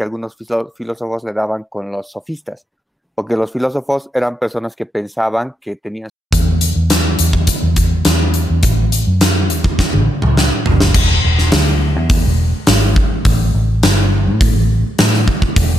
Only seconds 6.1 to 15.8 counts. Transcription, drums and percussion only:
6.33 kick, closed hi-hat
6.61 closed hi-hat
6.90 snare, closed hi-hat
7.19 closed hi-hat
7.33 kick
7.47 kick, closed hi-hat
7.76 kick, closed hi-hat
8.05 snare, closed hi-hat
8.34 closed hi-hat
8.63 kick, closed hi-hat
8.92 closed hi-hat
9.21 snare, closed hi-hat
9.50 closed hi-hat
9.64 kick
9.79 kick, snare
9.93 high tom
10.22 mid tom
10.37 snare
10.66 floor tom
10.80 snare
10.94 kick, crash
11.38 snare
11.52 snare, open hi-hat
12.10 kick, open hi-hat
12.67 snare, open hi-hat
12.96 kick
13.25 kick, open hi-hat
13.83 snare, open hi-hat
14.41 kick, open hi-hat
14.99 snare, open hi-hat
15.14 snare
15.28 kick
15.42 kick
15.56 kick, open hi-hat

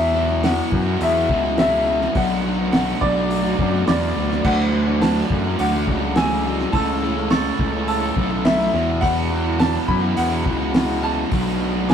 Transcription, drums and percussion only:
0.43 snare, open hi-hat
0.72 kick
1.01 open hi-hat
1.29 kick
1.58 snare, open hi-hat
2.01 snare
2.15 kick, open hi-hat
2.73 snare, open hi-hat
3.02 kick
3.30 open hi-hat
3.59 kick
3.87 snare, open hi-hat
4.31 snare
4.45 kick, crash
5.02 snare, open hi-hat
5.30 kick
5.59 open hi-hat
5.88 kick
6.16 snare, open hi-hat
6.59 snare
6.73 kick, open hi-hat
7.30 snare, open hi-hat
7.59 kick
7.88 open hi-hat
8.17 kick
8.45 snare, open hi-hat
9.02 kick, open hi-hat
9.60 snare, open hi-hat
9.88 kick
10.17 open hi-hat
10.46 kick
10.74 snare, open hi-hat
11.32 kick, open hi-hat
11.89 snare, open hi-hat

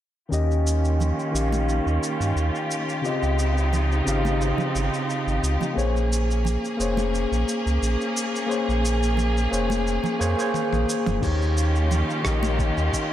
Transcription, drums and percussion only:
0.33 cabasa
0.51 cabasa
0.67 cabasa
0.85 cabasa
1.00 low conga, cabasa
1.19 cabasa
1.35 cabasa
1.52 high conga, cabasa
1.69 cabasa
1.87 cabasa
2.03 cabasa
2.21 cabasa
2.37 cabasa
2.55 cabasa
2.71 cabasa
2.89 cabasa
3.05 cabasa
3.23 cabasa
3.39 cabasa
3.57 cabasa
3.73 low conga, cabasa
3.92 cabasa
4.07 cabasa
4.25 high conga, cabasa
4.41 cabasa
4.58 low conga, cabasa
4.75 cabasa
4.94 cabasa
5.10 cabasa
5.28 cabasa
5.44 cabasa
5.61 high conga, low conga, cabasa
5.79 cabasa
5.97 cabasa
6.12 cabasa
6.31 cabasa
6.45 low conga, cabasa
6.65 cabasa
6.80 cabasa
6.97 high conga, cabasa
7.15 cabasa
7.33 cabasa
7.48 cabasa
7.67 cabasa
7.83 cabasa
8.01 cabasa
8.17 cabasa
8.36 cabasa
8.51 cabasa
8.70 cabasa
8.85 cabasa
9.03 cabasa
9.17 low conga, cabasa
9.37 cabasa
9.53 cabasa
9.70 high conga, cabasa
9.87 cabasa
10.04 low conga, cabasa
10.21 cabasa
10.39 cabasa
10.54 high tom, cabasa
10.73 high tom, cabasa
10.89 cabasa
11.06 mid tom, high conga, low conga, cabasa
11.22 kick, crash, cabasa
11.42 cabasa
11.57 cabasa
11.75 cabasa
11.91 low conga, cabasa
12.10 cabasa
12.25 kick, cross-stick, cabasa
12.43 high conga, cabasa
12.59 kick, cabasa
12.77 cabasa
12.93 kick, cabasa

